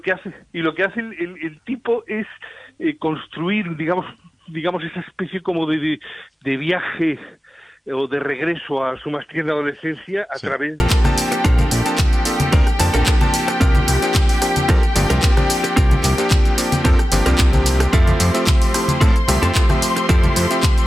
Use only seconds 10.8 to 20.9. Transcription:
Already playing: F3 A#3 C4 D4 G4 A4 G5 A5
10.80 D4 F4 A#4
10.90 kick, clap, closed hi-hat, shaker
11.04 F3 A#3 C4 D4 A5, cross-stick, closed hi-hat, high conga, shaker
11.17 muted clean electric guitar stroke, open hi-hat, shaker
11.32 muted clean electric guitar stroke, closed hi-hat, shaker
11.44 A#1 F3 A#3 C4 D4 F4 A4 A#4 A5, kick, closed hi-hat, shaker
11.58 closed hi-hat, high conga, shaker
11.71 A#1, open hi-hat, shaker
11.85 F3 A#3 C4 D4 A5, closed hi-hat, shaker
11.98 kick, clap, closed hi-hat, high conga, shaker
12.13 closed hi-hat, shaker
12.25 F3 A#3 C4 D4 A4, open hi-hat, shaker
12.40 closed hi-hat, high conga, shaker
12.52 D2 F3 A#3 C4 D4 F4 A4 A#4, kick, closed hi-hat, shaker
12.67 cross-stick, closed hi-hat, shaker
12.79 F2 F3 A#3 C4 D4 A5, muted clean electric guitar stroke, open hi-hat, high conga, shaker
12.94 A#1 D4 F4 A4 A#4, closed hi-hat, low conga, shaker
13.06 kick, clap, closed hi-hat, shaker
13.20 F3 A#3 C4 D4 A5, closed hi-hat, high conga, shaker
13.34 muted clean electric guitar stroke, open hi-hat, shaker
13.48 muted clean electric guitar stroke, cross-stick, closed hi-hat, shaker
13.60 C2 F3 A#3 C4 D4 F4 G4 A#4, kick, closed hi-hat, shaker
13.75 closed hi-hat, high conga, shaker
13.88 C2, open hi-hat, shaker
14.02 F3 A#3 C4 D4 G4, closed hi-hat, shaker
14.14 kick, clap, closed hi-hat, high conga, shaker
14.29 open hi-hat, shaker
14.41 F3 A#3 C4 D4 G4, cross-stick, open hi-hat, shaker
14.56 closed hi-hat, high conga, shaker
14.68 F2 F3 A#3 C4 D4 F4 G4 A4 A#4, kick, closed hi-hat, shaker
14.83 closed hi-hat, shaker
14.95 G1 F3 A#3 C4 D4 G4, muted clean electric guitar stroke, open hi-hat, high conga, shaker
15.10 C2 C4 F4 G4 A#4, closed hi-hat, low conga, shaker
15.22 kick, clap, closed hi-hat, shaker
15.37 F3 A#3 C4 D4 G4, cross-stick, closed hi-hat, high conga, shaker
15.49 muted clean electric guitar stroke, open hi-hat, shaker
15.64 muted clean electric guitar stroke, closed hi-hat, shaker
15.76 C2 F3 A#3 C4 D4 F4 G4 A#4, kick, closed hi-hat, shaker
15.91 closed hi-hat, high conga, shaker
16.03 C2, clap, open hi-hat, low conga, shaker
16.18 F3 A#3 C4 D4 G4, closed hi-hat, shaker
16.31 kick, clap, closed hi-hat, high conga, shaker
16.45 closed hi-hat, shaker
16.57 F3 A#3 C4 D4 G4, open hi-hat, shaker
16.72 closed hi-hat, high conga, shaker
16.84 F2 F3 A#3 C4 D4 F4 G4 A4 A#4, kick, closed hi-hat, shaker
16.99 cross-stick, closed hi-hat, shaker
17.12 G1 F3 A#3 C4 D4 G4, muted clean electric guitar stroke, open hi-hat, high conga, shaker
17.26 C2 F3 A#3 C4 D4 F4 G4 A#4, closed hi-hat, low conga, shaker
17.38 C2, kick, clap, closed hi-hat, shaker
17.53 F3 A#3 C4 D4 G4, closed hi-hat, high conga, shaker
17.66 muted clean electric guitar stroke, open hi-hat, shaker
17.80 muted clean electric guitar stroke, cross-stick, closed hi-hat, shaker
17.92 F2 F3 A3 C4 E4 F4 G4 A4 C5 E5 C6, kick, closed hi-hat, shaker
18.07 closed hi-hat, high conga, shaker
18.20 F2, open hi-hat, shaker
18.34 F3 A3 C4 G4 E5, closed hi-hat, shaker
18.47 kick, clap, closed hi-hat, high conga, shaker
18.62 open hi-hat, shaker
18.74 F3 A3 C4 E4 G4, cross-stick, open hi-hat, shaker
18.88 closed hi-hat, high conga, shaker
19.01 A2 F3 A3 C4 E4 F4 A4, kick, closed hi-hat, shaker
19.16 closed hi-hat, shaker
19.28 C2 F3 A3 C4 G4 E5, muted clean electric guitar stroke, open hi-hat, high conga, shaker
19.42 F2 C4 E4 F4 A4, closed hi-hat, low conga, shaker
19.55 kick, clap, closed hi-hat, shaker
19.69 F3 A3 C4 G4 E5, cross-stick, closed hi-hat, high conga, shaker
19.82 muted clean electric guitar stroke, open hi-hat, shaker
19.96 muted clean electric guitar stroke, closed hi-hat, shaker
20.09 F2 F3 A3 C4 E4 F4 G4 A4 E5, kick, closed hi-hat, shaker
20.23 closed hi-hat, high conga, shaker
20.36 F2, open hi-hat, shaker
20.50 F3 A3 C4 G4 E5, closed hi-hat, shaker
20.63 kick, clap, closed hi-hat, high conga, shaker
20.78 closed hi-hat, shaker

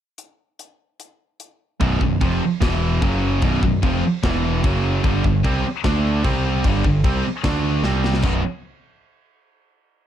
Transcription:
0.18 closed hi-hat
0.59 closed hi-hat
1.00 closed hi-hat
1.40 closed hi-hat
1.80 B0 B1 F#2 B2, kick, crash
2.01 B0 B1 F#2, kick
2.21 F1 F2 C3 F3, kick, crash
2.61 E1 E2 B2 E3, kick, snare, crash
3.01 F#1 F#2 C#3 F#3, kick, crash
3.42 B0 B1 F#2 B2, kick, crash
3.62 B0 B1 F#2, kick
3.82 F1 F2 C3 F3, kick, crash
4.23 E1 E2 B2 E3, kick, snare, crash
4.63 F#1 F#2 C#3 F#3, kick, crash
5.03 G1 G2 D3 G3, kick, crash
5.24 G1 G2 D3, kick
5.43 C2 C3 G3 C4, kick, crash
5.84 D2 D3 A3 D4, kick, snare, crash
6.24 C2 C3 G3 C4, kick, crash
6.64 G1 G2 D3 G3, kick, crash
6.84 G2 D3, kick
7.04 C2 C3 G3 C4, kick, crash
7.44 D2 D3 A3 D4, kick, snare, crash
7.83 C2 C3 G3 C4, snare
8.04 snare
8.14 snare
8.22 B0 B1 F#2 B2, kick, crash

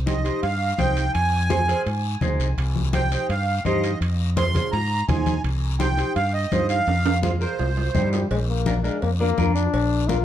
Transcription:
Already playing: C2
0.06 D#4 G4 C5 D#5, high conga, high timbale, short guiro
0.24 D#4 G4 C5, high timbale, short guiro
0.43 G2 F5, high conga, high timbale, long guiro
0.78 C2 D#4 G4 C5 G5, high conga, high timbale, short guiro
0.97 high timbale, short guiro
1.14 F2 G#5, high conga, high timbale, long guiro
1.50 F4 G#4 C5, high conga, high timbale, short guiro
1.68 F4 G#4 C5, high timbale, short guiro
1.86 G#2, high conga, high timbale, long guiro
2.21 D2 D#4 G#4 C5, high conga, low conga, high timbale, short guiro
2.40 C2, high timbale, short guiro
2.57 C2, high conga, high timbale, long guiro
2.76 high conga
2.93 D#4 G4 C5 G5, high conga, high timbale, short guiro
3.12 D#4 G4 C5, high timbale, short guiro
3.29 G2 F5, high conga, high timbale, long guiro
3.65 G2 D#4 G4 C5 D#5, high conga, high timbale, short guiro
3.84 high timbale, short guiro
4.01 F2, high conga, high timbale, long guiro
4.37 F4 G#4 C5 C6, high conga, high timbale, short guiro
4.54 F4 G#4 C5, low conga, high timbale, short guiro
4.72 G#2 A#5, high conga, high timbale, long guiro
5.08 D#2 D#4 G#4 C5 G#5, high conga, low conga, high timbale, low timbale, short guiro
5.26 high conga, high timbale, short guiro
5.44 C2, high conga, high timbale, long guiro
5.79 D#4 G4 C5 G5, high conga, high timbale, short guiro
5.97 D#4 G4 C5, high timbale, short guiro
6.16 G2 F5, high conga, high timbale, long guiro
6.34 D#5
6.52 G2 D#4 G4 C5, high conga, high timbale, low timbale, short guiro
6.69 F5, high timbale, short guiro
6.87 F2, high timbale, long guiro
7.06 high timbale
7.22 F4 G#4 C5 F5, high conga, low timbale, short guiro
7.40 F4 G#4 A#4 C5, short guiro
7.59 C2, high conga, low timbale, long guiro
7.77 low timbale
7.94 G2 G3 D#4 G4 C5, high conga, low conga, short guiro
8.13 low timbale, short guiro
8.31 A#1 G#3, cowbell, high conga, long guiro
8.49 A#3
8.66 D4 F4 A#4, high conga, short guiro
8.84 G#3 D4 F4 A#4, short guiro
9.02 F2 A#3, cowbell, high conga, long guiro
9.20 A#3 D4 F4 A#4
9.37 F2 D4 F4 A#4, high conga, low timbale, short guiro
9.55 D4, short guiro
9.73 A#1, cowbell, high conga, long guiro
10.08 D4 F4 A#4, high conga, short guiro

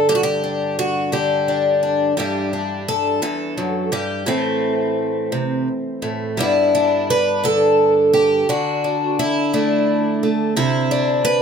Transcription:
Already playing: D3 D4
0.09 G2 G4
0.15 F#4
0.23 G4
0.44 D4
0.79 F#4
1.12 D3 G4
1.48 D4
1.83 D4
2.17 G2 E3 D4 G4
2.53 D4
2.88 A4
3.22 E2 A4
3.57 F#2
3.92 G2 G4
4.26 A2 E3 A3 C4
5.32 C3
6.02 A2
6.37 G2 D3 B3 D4 E4
6.75 D4
7.10 B4
7.44 D3 A4
8.13 G4
8.49 D3 F#4
8.84 D4
9.19 E4
9.54 A3 D4
10.23 A3
10.56 C3 E4
10.91 D4
11.25 B4

